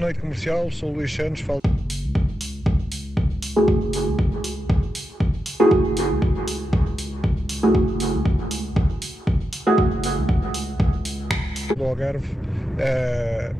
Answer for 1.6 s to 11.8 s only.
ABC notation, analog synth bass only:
X:1
M:4/4
L:1/16
Q:"Swing 16ths" 1/4=118
K:F#m
V:1 name="Analog synth bass" clef=bass
F,,,3 C,,4- C,, C,,8 | F,,,3 C,,4- C,, z8 | F,,,3 C,,4- C,, C,,8 | F,,,3 C,,4- C,, z8 |
F,,,3 C,,4- C,, C,,8 |]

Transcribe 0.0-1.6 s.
noite comercial, sou Luís Santos, falo